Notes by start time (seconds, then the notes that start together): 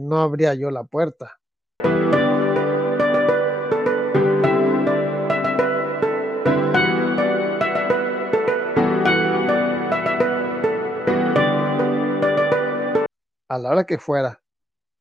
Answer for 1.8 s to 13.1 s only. Already playing: E3 G3 B3 F#4
1.84 E3 G3 B3 E4 B4
2.13 D3 G3 B3 G4 D5
2.56 B4
3.00 D5
3.14 D5
3.29 B4
3.72 A4
3.86 B4
4.14 D3 G3 B3 G4
4.43 D3 G3 C4 E4 E5
4.87 D5
5.30 E5
5.45 E5
5.59 B4
6.02 A4
6.45 D3 G3 C4 E4 B4
6.74 E3 G3 B3 F#4 F#5
7.18 D5
7.61 E5
7.75 E5
7.90 B4
8.33 A4
8.48 B4
8.76 E3 G3 B3 F#4 A4
9.05 E3 G3 B3 F#4 F#5
9.49 D5
9.92 E5
10.06 E5
10.20 B4
10.64 A4
11.07 E3 G3 B3 F#4 B4
11.36 D3 G3 B3 G4 D5
11.79 B4
12.22 D5
12.37 D5
12.52 B4
12.95 A4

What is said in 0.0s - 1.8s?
no abría yo la puerta,